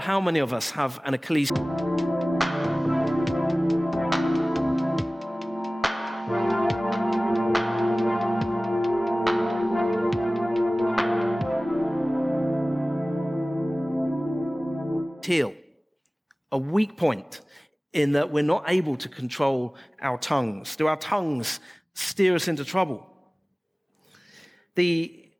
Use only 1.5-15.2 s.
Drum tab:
HH |xxxxxx-xxxxxxxxx|xxxxxx-xxxxxxxxx|xxxxxx-xxxxxxx--|----------------|
CP |----x-------x---|----x----x--x---|----x-------x---|----------------|
BD |o-------o-------|o-------o-------|o-------o-----o-|----------------|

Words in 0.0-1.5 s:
how many of us have an Achilles